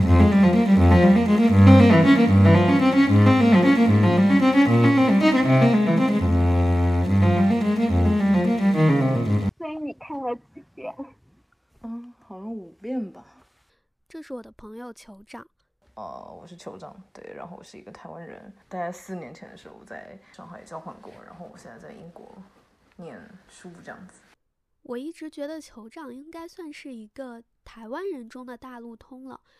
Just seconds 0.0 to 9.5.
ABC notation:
X:1
M:12/8
L:1/16
Q:3/8=77
K:Fm
V:1 name="Cello" clef=bass
F,, A, G, F, B, G, F,, F, G, B, A, B, G,, C B, =E, D B, G,, E, F, D C D | A,, C B, F, D B, A,, F, G, D C D B,, D C G, E C C, B, A, =E, C A, | F,,6 G,, F, G, B, A, B, F,, A, G, F, B, G, E, D, C, B,, A,, G,, |]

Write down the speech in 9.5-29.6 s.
所以你看了几遍？嗯，好像五遍吧。这是我的朋友酋长。呃，我是酋长，对，然后我是一个台湾人，大概四年前的时候我在上海交换过，然后我现在在英国念书这样子。我一直觉得酋长应该算是一个台湾人中的大陆通了，